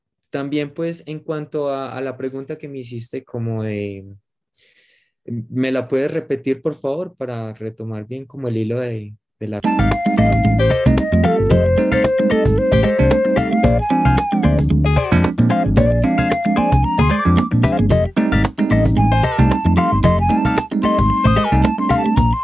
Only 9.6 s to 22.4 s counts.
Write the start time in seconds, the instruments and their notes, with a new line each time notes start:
9.64 tine electric piano G3 A3 C4 D#4, clean electric guitar A3, flute A5, muted clean electric guitar stroke, cajon slap
9.79 fingered electric bass G#1, clean electric guitar G4 A4 F5, flute F5, cajon bass
9.91 muted clean electric guitar stroke, cajon slap
10.06 tine electric piano G3 A3 C4 D#4, clean electric guitar G#3, muted clean electric guitar stroke
10.17 fingered electric bass A1, clean electric guitar A3 G4 A4 D#5, flute F5, cajon slap
10.32 muted clean electric guitar stroke, cajon bass, cajon slap
10.44 fingered electric bass A1, clean electric guitar G#3
10.58 tenor saxophone G4, flute C5, muted clean electric guitar stroke
10.70 clean electric guitar G4 A4 D#5, muted clean electric guitar stroke, cajon bass
10.85 fingered electric bass C2, tine electric piano G3 A3 C4 D#4, clean electric guitar A3, flute D#5, muted clean electric guitar stroke, cajon bass
10.98 flute D#5, muted clean electric guitar stroke, cajon slap
11.12 fingered electric bass F2, tine electric piano G3 A3 C4 F4, clean electric guitar A3, muted clean electric guitar stroke
11.24 clean electric guitar F3 G4 A4 F5, flute A4, cajon slap
11.38 fingered electric bass G1, muted clean electric guitar stroke
11.50 fingered electric bass F1, clean electric guitar F3 G4 A4 D#5, flute C5, cajon bass
11.65 muted clean electric guitar stroke
11.77 tine electric piano G3 A3 C4 D#4, clean electric guitar A3, muted clean electric guitar stroke, cajon slap
11.92 clean electric guitar G4 A4 F5, flute C5, muted fingered electric bass stroke, cajon bass
12.04 muted clean electric guitar stroke, cajon slap
12.19 tine electric piano G3 A3 C4 D#4, clean electric guitar G#3, muted clean electric guitar stroke
12.30 clean electric guitar A3 G4 A4 D#5, flute A4, muted fingered electric bass stroke, cajon slap
12.45 fingered electric bass G#1, muted clean electric guitar stroke, cajon bass, cajon slap
12.57 flute C5, muted clean electric guitar stroke, cajon slap
12.71 fingered electric bass A1, clean electric guitar A3, tenor saxophone G4, muted clean electric guitar stroke, cajon bass
12.83 clean electric guitar G#3 G4 A4 D#5, flute C5
12.98 fingered electric bass C2, tine electric piano G3 A3 C4 D4, muted clean electric guitar stroke
13.11 clean electric guitar A3, cajon slap
13.25 tine electric piano G3 A3 C4 D#4, muted clean electric guitar stroke
13.36 clean electric guitar G4 A4 F5, flute F5, muted clean electric guitar stroke, cajon bass
13.52 clean electric guitar A3, muted clean electric guitar stroke
13.63 fingered electric bass A#1, clean electric guitar A#3 G#4 C5 D5, cajon bass
13.79 flute G#5, muted clean electric guitar stroke
13.90 tine electric piano F3 G#3 C4 D4, clean electric guitar C4, muted clean electric guitar stroke, cajon slap
14.05 fingered electric bass C2, clean electric guitar G#4 C5 F5, cajon bass
14.17 muted clean electric guitar stroke, cajon slap
14.32 tine electric piano F3 G#3 C4 D4, clean electric guitar G#3, muted clean electric guitar stroke
14.43 fingered electric bass D2, clean electric guitar A#3 G#4 C5 D5, cajon slap
14.58 muted clean electric guitar stroke, cajon bass, cajon slap
14.70 fingered electric bass D2, clean electric guitar G#3, cajon slap
14.85 tenor saxophone G#4, muted clean electric guitar stroke
14.96 clean electric guitar G#4 C5 D5, muted clean electric guitar stroke, cajon bass
15.11 fingered electric bass F2, tine electric piano F3 G#3 C4 D4, clean electric guitar A#3, cajon bass
15.24 muted clean electric guitar stroke, cajon slap
15.38 fingered electric bass A#2, tine electric piano F3 G#3 C4 D4, clean electric guitar A#3, muted clean electric guitar stroke
15.50 clean electric guitar G#3 G#4 C5 F5, cajon slap
15.65 fingered electric bass G#1, muted clean electric guitar stroke
15.77 fingered electric bass A#1, clean electric guitar A#3 G#4 C5 D5, flute D5, cajon bass
15.92 muted clean electric guitar stroke
16.03 tine electric piano F3 G#3 C4 D4, clean electric guitar C4, flute F5, muted clean electric guitar stroke, cajon slap
16.18 clean electric guitar G#4 C5 F5, muted fingered electric bass stroke, cajon bass
16.30 muted clean electric guitar stroke, cajon slap
16.45 tine electric piano F3 G#3 C4 D4, clean electric guitar G#3, muted clean electric guitar stroke
16.56 clean electric guitar A#3 G#4 C5 D5, flute G#5, muted fingered electric bass stroke, cajon slap
16.71 fingered electric bass C2, muted clean electric guitar stroke, cajon bass, cajon slap
16.84 flute A#5, muted clean electric guitar stroke, cajon slap
16.98 fingered electric bass D2, clean electric guitar A#3, tenor saxophone G#4, flute C6, muted clean electric guitar stroke, cajon bass
17.10 clean electric guitar G#3 G#4 C5 D5
17.19 flute D6
17.25 fingered electric bass F2, tine electric piano F3 G#3 C4 D4, muted clean electric guitar stroke, cajon slap
17.37 clean electric guitar A#3, cajon slap
17.51 fingered electric bass A#2, tine electric piano F3 G#3 C4 D4, muted clean electric guitar stroke
17.63 clean electric guitar G#4 C5 F5, muted clean electric guitar stroke, cajon bass
17.78 fingered electric bass G1, clean electric guitar A#3, muted clean electric guitar stroke
17.90 fingered electric bass F1, clean electric guitar F3 G4 A4 D#5, cajon bass
18.05 muted clean electric guitar stroke
18.17 tine electric piano G3 A3 C4 D#4, clean electric guitar A3, muted clean electric guitar stroke, cajon slap
18.32 fingered electric bass G#1, clean electric guitar G4 A4 F5, cajon bass
18.44 muted clean electric guitar stroke, cajon slap
18.58 tine electric piano G3 A3 C4 D#4, clean electric guitar G#3, muted clean electric guitar stroke
18.70 fingered electric bass A1, clean electric guitar A3 G4 A4 D#5, cajon slap
18.85 muted clean electric guitar stroke, cajon bass, cajon slap
18.97 fingered electric bass A1, clean electric guitar G#3, flute G#5, cajon slap
19.12 tenor saxophone C5, muted clean electric guitar stroke
19.23 clean electric guitar G4 A4 D#5, flute A5, muted clean electric guitar stroke, cajon bass
19.38 fingered electric bass C2, tine electric piano G3 A3 C4 D#4, clean electric guitar A3, cajon bass
19.50 muted clean electric guitar stroke, cajon slap
19.65 fingered electric bass F2, tine electric piano G3 A3 C4 D#4, clean electric guitar A3, muted clean electric guitar stroke
19.76 clean electric guitar F3 G4 A4 F5, flute C6, cajon slap
19.92 fingered electric bass G1, muted clean electric guitar stroke
20.03 fingered electric bass F1, clean electric guitar F3 G4 A4 D#5, flute C6, cajon bass
20.20 flute G#5, muted clean electric guitar stroke
20.29 tine electric piano G3 A3 C4 D#4, clean electric guitar A3, muted clean electric guitar stroke, cajon slap
20.37 flute A5
20.45 clean electric guitar G4 A4 F5, muted fingered electric bass stroke, cajon bass
20.57 muted clean electric guitar stroke, cajon slap
20.71 tine electric piano G3 A3 C4 D#4, clean electric guitar G#3, muted clean electric guitar stroke
20.83 clean electric guitar A3 G4 A4 D#5, flute C6, muted fingered electric bass stroke, cajon slap
20.98 fingered electric bass G#1, muted clean electric guitar stroke, cajon bass, cajon slap
21.10 muted clean electric guitar stroke, cajon slap
21.24 fingered electric bass A1, clean electric guitar A3, tenor saxophone C5, flute D#6, muted clean electric guitar stroke, cajon bass
21.36 clean electric guitar G#3 G4 A4 D#5, cajon slap
21.45 flute G#5
21.51 fingered electric bass C2, tine electric piano G3 A3 C4 D#4, muted clean electric guitar stroke
21.62 clean electric guitar A3, flute A5, cajon slap
21.78 tine electric piano G3 A3 C4 D4, flute C6, muted clean electric guitar stroke
21.89 clean electric guitar G4 A4 F5, muted clean electric guitar stroke, cajon bass
21.98 flute A5
22.04 clean electric guitar A3, muted clean electric guitar stroke
22.16 fingered electric bass A#1, clean electric guitar A#3, flute A#5, cajon bass
22.33 flute C6, muted clean electric guitar stroke